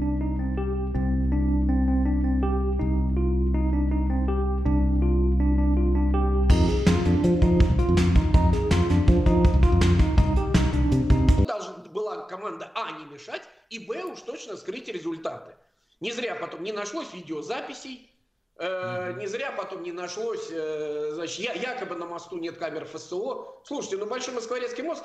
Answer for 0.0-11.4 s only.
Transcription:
Already playing: C2
0.02 D4
0.21 D#4
0.39 C4
0.57 G4
0.94 C2 C4
1.32 D4
1.69 C4
1.88 C4
2.05 D4
2.24 C4
2.43 G4
2.79 C2 D#4
3.17 F4
3.54 D#4
3.73 D4
3.91 D#4
4.10 C4
4.28 G4
4.66 C2 D4
5.02 F4
5.40 D4
5.58 D4
5.77 F4
5.95 D4
6.14 G4
6.50 F2 D#4, kick, crash
6.68 G#4, closed hi-hat
6.86 F2 F4, snare, closed hi-hat
7.05 F2 D4, closed hi-hat
7.24 F3, closed hi-hat
7.42 F3 D#4, kick, closed hi-hat
7.60 kick, closed hi-hat
7.70 C2
7.79 F4, closed hi-hat
7.89 F2
7.97 F2, snare, closed hi-hat
8.15 D#4, kick, closed hi-hat
8.34 F2 D#4, kick, closed hi-hat
8.53 G#4, snare, closed hi-hat
8.71 F2 F4, snare, closed hi-hat
8.90 F2 D4, snare, closed hi-hat
9.08 F3, kick, closed hi-hat
9.26 F3 D#4, kick, closed hi-hat
9.44 kick, closed hi-hat
9.54 C2
9.63 F4, kick, snare, closed hi-hat
9.72 F2
9.81 F2, snare, closed hi-hat
9.99 D#4, kick, snare, closed hi-hat
10.18 C2 D#4, kick, closed hi-hat
10.36 G4, closed hi-hat
10.54 C2 D#4, snare, closed hi-hat
10.73 C2 D4, closed hi-hat
10.92 C3, closed hi-hat
11.10 C3 D#4, kick, closed hi-hat
11.28 kick, closed hi-hat
11.38 G2

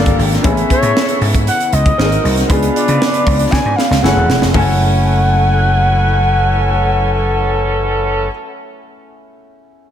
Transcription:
Already playing: G1 F3 A#3 D4 F4 G4 A4 D5 F5
0.00 A#3
0.06 kick, closed hi-hat
0.19 G#1, open hi-hat
0.32 snare, closed hi-hat
0.42 A1 C#3 E3 B3 C#4 E4 G#4 A4 E5, kick, closed hi-hat
0.57 closed hi-hat
0.70 C#5, kick, closed hi-hat
0.83 A2, closed hi-hat
0.97 snare
1.09 closed hi-hat
1.21 G#2, open hi-hat
1.35 kick, closed hi-hat
1.47 F#5, closed hi-hat
1.60 closed hi-hat
1.73 C#2 D#5, closed hi-hat
1.86 kick, closed hi-hat
1.98 G#1 C3 A#3 C4 D#4 F#4 G#4 A#4 D#5, snare
2.06 A#4
2.12 closed hi-hat
2.25 C2, open hi-hat
2.38 snare, closed hi-hat
2.49 C#2 C#3 F3 G#3 B3 D4 F4 G#4 B4, kick, closed hi-hat
2.63 closed hi-hat
2.75 D5, closed hi-hat
2.88 C#3, closed hi-hat
3.02 snare
3.14 closed hi-hat
3.27 C#2, kick, open hi-hat
3.39 closed hi-hat
3.51 C#3 G#5, kick, snare
3.65 G#2
3.76 F5, snare
3.91 C#2, snare
4.02 F#1 E3 G#3 A3 C#4 E4 F#4 G#4 A4 F#5, snare
4.09 A3
4.16 D#1
4.29 E1, snare
4.41 F1, snare
4.53 F#1 E3 F#3 A3 C#4 E4 A4 F#5 G#5, kick, floor tom, open hi-hat
4.57 G#5

